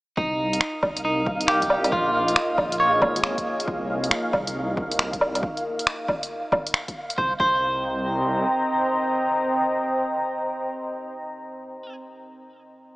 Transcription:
0.17 C2 D#4 A#4 D#5 F5, kick
0.53 closed hi-hat
0.61 finger snap
0.83 C2, kick, low woodblock
0.97 closed hi-hat
1.05 D#4
1.26 kick
1.41 closed hi-hat
1.48 G4, finger snap
1.62 kick, closed hi-hat
1.70 low woodblock
1.84 closed hi-hat, low woodblock
1.92 A#1 A#3 F4 G#4 C#5, kick
2.28 closed hi-hat
2.36 finger snap
2.58 A#1, kick, low woodblock
2.72 closed hi-hat
2.80 C#5
3.02 G#1, kick, low woodblock
3.16 closed hi-hat
3.24 finger snap
3.38 kick, closed hi-hat
3.60 closed hi-hat
3.68 C2 D#4 A#4, kick
4.04 closed hi-hat
4.11 finger snap
4.33 C2, kick, low woodblock
4.47 closed hi-hat
4.77 kick
4.91 closed hi-hat
4.99 finger snap
5.13 kick, closed hi-hat
5.21 low woodblock
5.35 closed hi-hat, low woodblock
5.43 kick
5.57 closed hi-hat
5.79 closed hi-hat
5.87 finger snap
6.08 kick, low woodblock
6.23 closed hi-hat
6.52 kick, low woodblock
6.67 closed hi-hat
6.74 finger snap
6.88 kick, closed hi-hat
7.10 closed hi-hat
7.18 C2 C4 C5 D#5 G5 A#5, kick
7.40 C2 C5, kick

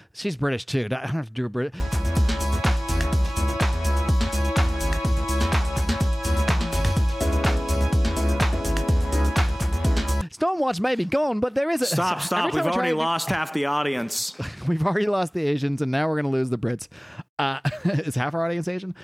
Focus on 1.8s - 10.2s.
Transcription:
Already playing: E4 C#5 G#5 C#6
1.81 C#2, closed hi-hat
1.92 C#2, kick, clap, open hi-hat, tambourine, shaker
2.05 E2, closed hi-hat, shaker
2.15 C#2, kick, closed hi-hat, ride, tambourine, shaker
2.29 snare, closed hi-hat
2.40 B1 C#2, open hi-hat, tambourine, shaker
2.52 E2, closed hi-hat, shaker
2.64 C#2, kick, snare, clap, closed hi-hat, ride, tambourine, shaker
2.77 closed hi-hat
2.88 G#1 E2, snare, open hi-hat, tambourine, shaker
3.01 C#2, finger snap, closed hi-hat, shaker
3.13 kick, closed hi-hat, ride, tambourine, shaker
3.24 B1, snare, closed hi-hat
3.36 C#2 E2, open hi-hat, tambourine, shaker
3.48 C#2, closed hi-hat, shaker
3.61 kick, snare, clap, closed hi-hat, ride, tambourine, shaker
3.73 E2, closed hi-hat
3.84 C#2, open hi-hat, tambourine, shaker
3.97 closed hi-hat, shaker
4.09 B1, kick, closed hi-hat, ride, tambourine, shaker
4.21 E2, snare, closed hi-hat
4.32 C#2, open hi-hat, tambourine, shaker
4.45 closed hi-hat, shaker
4.56 E2, kick, snare, clap, closed hi-hat, ride, tambourine, shaker
4.69 C#2, closed hi-hat
4.80 G#1, open hi-hat, tambourine, shaker
4.93 B1, finger snap, closed hi-hat, shaker
5.05 E2, kick, closed hi-hat, ride, tambourine, shaker
5.17 C#2, closed hi-hat
5.28 C#2, open hi-hat, tambourine, shaker
5.40 E2, snare, closed hi-hat, shaker
5.53 C#2, kick, snare, clap, closed hi-hat, ride, tambourine, shaker
5.65 open hi-hat
5.77 B1 C#2, kick, clap, open hi-hat, tambourine, shaker
5.88 E2, snare, closed hi-hat, shaker
6.00 C#2, kick, closed hi-hat, ride, tambourine, shaker
6.13 closed hi-hat
6.24 C#2 E2, open hi-hat, tambourine, shaker
6.37 C#2, closed hi-hat, shaker
6.48 finger snap, kick, snare, clap, closed hi-hat, high tom, ride, tambourine, shaker
6.61 B1, snare, closed hi-hat, high tom
6.72 G#1 E2, snare, open hi-hat, tambourine, shaker
6.85 C#2, finger snap, snare, closed hi-hat, mid tom, tambourine, shaker
6.96 C#2, kick, closed hi-hat, ride, tambourine, shaker
7.09 snare, closed hi-hat
7.21 C#2 E2 G#3 B3 C#4 E4, open hi-hat, tambourine, shaker
7.33 C#2, closed hi-hat, shaker
7.44 kick, snare, clap, closed hi-hat, ride, tambourine, shaker
7.57 B1, closed hi-hat
7.69 C#2 E2, open hi-hat, tambourine, shaker
7.81 C#2, closed hi-hat, shaker
7.93 kick, closed hi-hat, ride, tambourine, shaker
8.05 E2, snare, closed hi-hat
8.16 C#2 G#3 B3 C#4 E4, open hi-hat, tambourine, shaker
8.29 B5, closed hi-hat, shaker
8.40 B1, kick, snare, clap, closed hi-hat, ride, tambourine, shaker
8.53 E2 G#3 B3 C#4 E4, closed hi-hat
8.65 G#1 C#2, open hi-hat, tambourine, shaker
8.77 finger snap, closed hi-hat, shaker
8.88 E2, kick, closed hi-hat, ride, tambourine, shaker
9.01 C#2, closed hi-hat
9.12 C#2 G#3 B3 C#4 D#4, open hi-hat, tambourine, shaker
9.25 B1, closed hi-hat, shaker
9.36 E2, kick, snare, clap, closed hi-hat, ride, tambourine, shaker
9.49 C#2, closed hi-hat
9.60 C#2, kick, clap, open hi-hat, tambourine, shaker
9.73 E2, closed hi-hat, shaker
9.84 C#2 G#3 B3 C#4 E4, kick, closed hi-hat, ride, tambourine, shaker
9.97 snare, closed hi-hat
10.08 B1 C#2, open hi-hat, tambourine, shaker

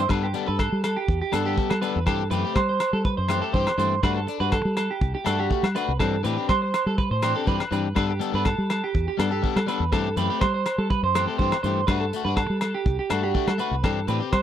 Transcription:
0.09 G2 G3 B3 D4 A4 B4, kick, cross-stick, low agogo
0.23 G4
0.34 G3 B3 D4 A4, closed hi-hat
0.46 G2 A4 B4, muted clean electric guitar stroke
0.59 A4, kick, cross-stick, low agogo
0.72 G3
0.84 A4, cross-stick, closed hi-hat, low agogo
0.97 G4
1.08 E2, kick
1.22 G4
1.32 G2 G3 B3 D4 A4, cross-stick, closed hi-hat, low agogo
1.45 B3 D4 G4 A4
1.56 G3 B3 A4, kick
1.70 G3 A4, cross-stick, low agogo
1.82 G3 B3 D4 A4 B4, closed hi-hat
1.96 E2
2.06 G2 E3 C4 G4 A4, muted clean electric guitar stroke, kick, cross-stick, low agogo
2.30 F#2 E3 A3 C4 G4 B4, closed hi-hat
2.45 A3 C4 G4
2.56 G3 C5, kick, cross-stick, low agogo
2.69 C5
2.80 cross-stick, closed hi-hat, low agogo
2.93 G3 A4
3.05 B4, kick
3.17 F#2 C5
3.28 E3 A3 C4 G4, cross-stick, closed hi-hat, low agogo
3.42 A3 G4 A4
3.53 G2 E3 C4 G4 C5, muted clean electric guitar stroke, kick
3.67 cross-stick, low agogo
3.78 G2 E3 A3 C4 C5, closed hi-hat
4.03 G2 A3 D4 F#4 B4, kick, cross-stick, low agogo
4.16 A4
4.27 D4, muted clean electric guitar stroke, closed hi-hat
4.40 G2 D4 F#4 B4
4.52 A4, kick, cross-stick, low agogo
4.65 G3
4.77 A4, cross-stick, closed hi-hat, low agogo
4.91 G4
5.01 C2, kick
5.15 G4
5.25 G2 A3 D4 F#4 A4, cross-stick, closed hi-hat, low agogo
5.38 D4 F#4 G4
5.50 A3 F#4, kick
5.63 G3, cross-stick, low agogo
5.75 A3 D4 F#4 B4, closed hi-hat
5.88 C2
5.99 G2 E3 C4 D4 A4, muted clean electric guitar stroke, kick, cross-stick, low agogo
6.23 A2 E3 C4 D4 G4 B4, closed hi-hat
6.37 C4 D4 G4
6.49 G3 C5, kick, cross-stick, low agogo
6.62 C5
6.74 cross-stick, closed hi-hat, low agogo
6.86 G3 A4
6.98 B4, kick
7.11 A2 C5
7.22 E3 C4 D4 G4, cross-stick, closed hi-hat, low agogo
7.35 C4 D4 G4 A4
7.46 G2 E3 C4 D4 G4 B4, kick
7.60 cross-stick, low agogo
7.71 G2 E3 C4 D4 G4 B4, closed hi-hat
7.95 G2 G3 B3 D4 A4 B4, kick, cross-stick, low agogo
8.10 G4
8.20 G3 B3 D4 A4, closed hi-hat
8.33 G2 B3 D4 A4 B4
8.45 A4, kick, cross-stick, low agogo
8.58 G3
8.70 A4, cross-stick, closed hi-hat, low agogo
8.84 G4
8.95 E2, kick
9.08 G4
9.17 G2 G3 B3 D4 A4, cross-stick, closed hi-hat, low agogo
9.31 G4 A4, muted clean electric guitar stroke
9.42 G3 B3 D4 A4, kick
9.56 G3 A4, cross-stick, low agogo
9.67 G3 B3 D4 A4 B4, closed hi-hat
9.80 E2
9.92 G2 E3 A3 C4 G4 A4, kick, cross-stick, low agogo
10.17 F#2 E3 A3 C4 G4 B4, closed hi-hat
10.30 A3 C4 G4
10.41 G3 C5, kick, cross-stick, low agogo
10.54 C5
10.66 cross-stick, closed hi-hat, low agogo
10.78 G3 A4
10.90 B4, kick
11.03 F#2 C5
11.15 E3 A3 C4 G4, cross-stick, closed hi-hat, low agogo
11.27 A3 C4 G4 A4
11.38 G2 E3 A3 C4 G4 C5, kick
11.52 cross-stick, low agogo
11.63 G2 E3 A3 G4 C5, muted clean electric guitar stroke, closed hi-hat
11.87 G2 A3 D4 F#4 B4, kick, cross-stick, low agogo
12.00 A4
12.13 A3 F#4, closed hi-hat
12.25 G2 D4 F#4 B4
12.36 A4, kick, cross-stick, low agogo
12.50 G3
12.61 A4, cross-stick, closed hi-hat, low agogo
12.74 G4
12.86 C2, kick
12.99 G4
13.10 G2 A3 D4 F#4 A4, cross-stick, closed hi-hat, low agogo
13.23 D4 F#4 G4
13.34 A3 D4 F#4, kick
13.47 G3 A4, cross-stick, low agogo
13.58 A3 F#4 B4, muted clean electric guitar stroke, closed hi-hat
13.71 C2
13.84 G2 E3 C4 D4 G4 A4, kick, cross-stick, low agogo
14.08 A2 E3 C4 D4 G4 B4, closed hi-hat
14.20 C4 G4
14.32 G3 C5, kick, cross-stick, low agogo

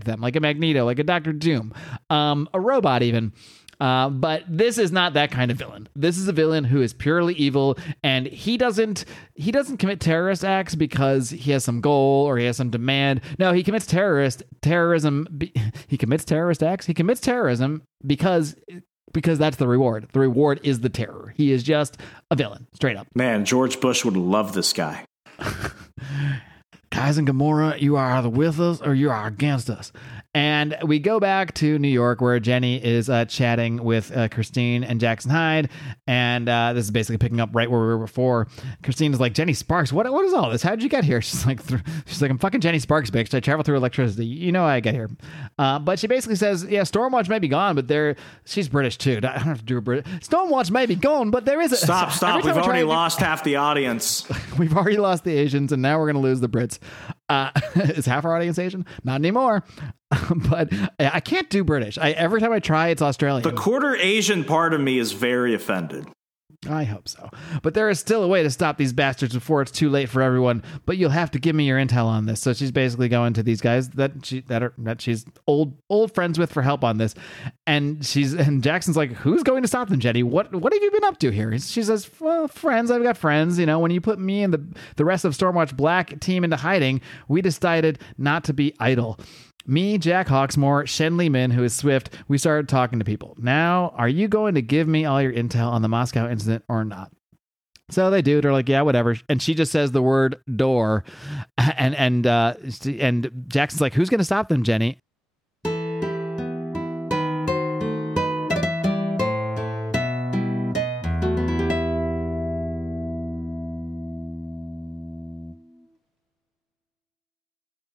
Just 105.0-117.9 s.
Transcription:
105.65 E3 A4
106.02 E4 G4
106.38 B3
106.75 E4
107.11 D#3 B4
107.47 F#4 C5
107.81 A3
108.16 D#4 B4
108.50 E3 E5
108.56 D5
108.63 E5
108.84 G3 E4 D5
109.19 A2 C5
109.56 A3 E4
109.94 B2 E5
110.33 G3 E4
110.75 B2 D#5
111.04 E2
111.22 A3 F#4
111.37 B3
111.48 E4
111.59 G4
111.70 E5

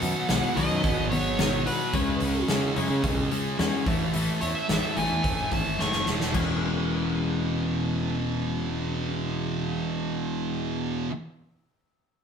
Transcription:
Already playing: F#5
0.02 F#2 B2 D#3 F#3 B3, open hi-hat
0.28 B1 B2 D#3 F#3 B3, snare, open hi-hat
0.56 B1 B2 D#3 F#3 B3 D#5, open hi-hat
0.71 F#2
0.84 G#1 B2 D#3 F#3 B3, kick, open hi-hat
1.10 B2 D#3 F#3 B3 C#5, open hi-hat
1.39 B2 D#3 F#3 B3, snare, open hi-hat
1.66 B2 D#3 F#3 B3 B4, open hi-hat
1.94 C#2 C#3 G#3 C#4, kick, open hi-hat
2.20 C#2 C#3 G#3 C#4, open hi-hat
2.48 C#3 G#3 C#4, snare, open hi-hat
2.75 F#2 C#3 G#3 C#4, open hi-hat
2.90 C#3
3.03 B1 C#3 G#3 C#4, kick, open hi-hat
3.31 C#3 G#3 C#4, open hi-hat
3.58 E2 C#3 G#3 C#4, snare, open hi-hat
3.86 A1 A2 E3 A3, kick, open hi-hat
4.13 A2 E3 A3, open hi-hat
4.41 E2 A2 E3 A3 C#5, open hi-hat
4.55 E5
4.69 A1 A2 E3 A3, snare, open hi-hat
4.96 A1 A2 E3 A3 G#5, open hi-hat
5.12 E2
5.23 F#1 A2 E3 A3, kick, open hi-hat
5.51 G#1 A2 E3 A3 A5, kick, open hi-hat
5.78 F#1 A2 E3 A3 C#6, snare
5.92 snare
6.06 E1 A2 E3 A3, snare
6.21 snare
6.33 E1 E2 B2 E3 G#3 C#4 G#4, kick, crash
6.37 E3 B4

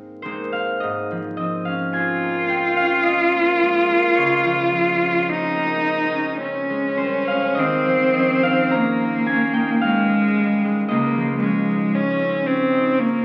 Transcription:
Already playing: G#2 G#3 A#3 C4 D#4
0.22 G#3 A#3 C4 D#4 C5
0.52 F5
0.80 G#2 D#5
1.11 F3
1.37 C4 D#5
1.65 C#4 F5
1.93 C4 F4 G#5
2.23 A#3
2.49 C4 G5
2.77 C#4 F5
3.03 C4 D#5
3.34 A#3
3.62 G#3
3.89 A#3
4.15 C#2 C#5
4.44 F3
4.73 C4
5.01 C#4
5.28 C4 D#4
5.55 A#3
5.84 C4
6.12 C#4
6.40 C4 C#4
6.70 G#3
6.97 G3 C5
7.27 G#3 F5
7.55 D#2 D#5
7.60 C4
7.86 F3
8.14 C#4 D#5
8.43 D#4 F5
8.71 C#4 A#5
8.75 A#3
9.02 C4
9.26 C#4 G#5
9.54 D#4 G5
9.81 G#3 C#4 F5
10.09 G#3
10.37 G3
10.64 G#3
10.88 C#2 A#3 D#5
11.16 F3
11.39 G#3 C#4
11.69 D#4
11.94 C#4
12.20 C4
12.47 C4 C#4
12.72 D#4
12.98 A#3 C#4

